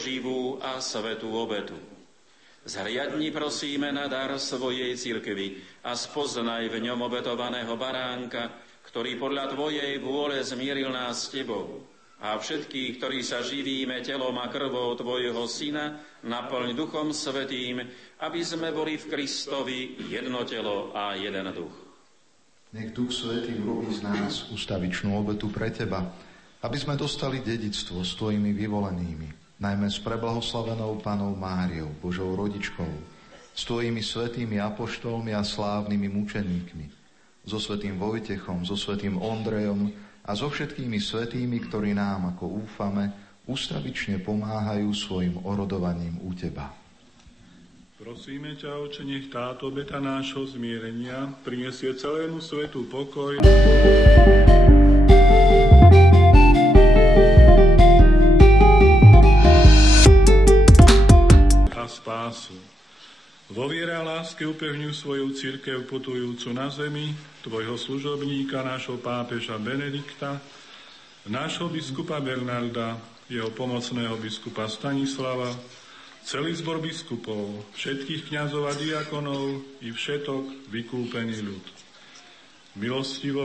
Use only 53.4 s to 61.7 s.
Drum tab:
HH |------------------------------------------------|------------------------------------------------|------------------------------------------------|------------------------------------------------|
CP |------------------------------------------------|------------------------------------------------|------------------------------------------------|------------------------------------------------|
SD |------------------------------------------------|------------------------------------------------|------------------------------------------------|------------------------------------------------|
BD |------------------------------------------------|------------------------------------------------|------------------------------------------------|------------------------------------------------|

HH |x-----x-----x-----x-x-x-x-----x-----x-----x-----|
CP |------------------------x-----------------------|
SD |------------------------o-----------------------|
BD |o-----------------o--o--------o-----o-----------|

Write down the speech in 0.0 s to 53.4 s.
živú a svetú obetu. Zhriadni prosíme na dar svojej cirkvi a spoznaj v ňom obetovaného baránka, ktorý podľa Tvojej vôle zmieril nás s Tebou a všetkých, ktorí sa živíme telom a krvou Tvojho Syna, naplň Duchom Svetým, aby sme boli v Kristovi jedno telo a jeden duch. Nech Duch Svetý urobí z nás ustavičnú obetu pre Teba, aby sme dostali dedictvo s Tvojimi vyvolenými, najmä s preblahoslavenou Panou Máriou, Božou rodičkou, s Tvojimi svetými apoštolmi a slávnymi mučeníkmi, so svetým Vojtechom, so svetým Ondrejom a so všetkými svetými, ktorí nám, ako úfame, ustavične pomáhajú svojim orodovaním u Teba. Prosíme ťa, Oče, nech táto beta nášho zmierenia prinesie celému svetu pokoj